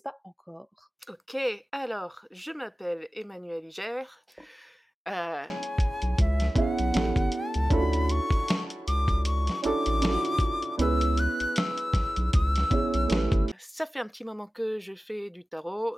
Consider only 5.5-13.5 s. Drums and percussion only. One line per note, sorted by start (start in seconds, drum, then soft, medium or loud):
5.63 closed hi-hat medium
5.78 kick medium
5.78 closed hi-hat medium
6.02 closed hi-hat soft
6.18 kick medium
6.18 closed hi-hat medium
6.40 snare soft
6.40 closed hi-hat soft
6.56 kick loud
6.56 closed hi-hat medium
6.78 closed hi-hat soft
6.94 snare medium
6.94 closed hi-hat medium
7.16 kick medium
7.16 closed hi-hat soft
7.32 closed hi-hat medium
7.54 closed hi-hat soft
7.70 kick loud
7.70 closed hi-hat medium
7.93 closed hi-hat medium
8.09 closed hi-hat medium
8.31 kick medium
8.31 closed hi-hat soft
8.48 snare loud
8.48 closed hi-hat medium
8.70 closed hi-hat medium
8.88 closed hi-hat medium
9.08 kick medium
9.08 closed hi-hat soft
9.25 closed hi-hat medium
9.47 snare soft
9.47 closed hi-hat soft
9.64 closed hi-hat medium
9.86 closed hi-hat medium
10.02 snare loud
10.02 closed hi-hat medium
10.25 closed hi-hat soft
10.39 kick medium
10.39 closed hi-hat medium
10.62 closed hi-hat soft
10.79 closed hi-hat medium
11.01 closed hi-hat medium
11.17 closed hi-hat medium
11.40 closed hi-hat soft
11.56 snare loud
11.56 closed hi-hat loud
11.78 closed hi-hat soft
11.94 kick medium
11.94 snare soft
11.94 closed hi-hat medium
12.16 closed hi-hat soft
12.33 kick loud
12.33 closed hi-hat medium
12.56 snare soft
12.56 closed hi-hat medium
12.71 kick loud
12.71 closed hi-hat medium
12.94 closed hi-hat soft
13.10 snare loud
13.10 closed hi-hat medium
13.32 kick loud
13.32 closed hi-hat soft
13.48 open hi-hat soft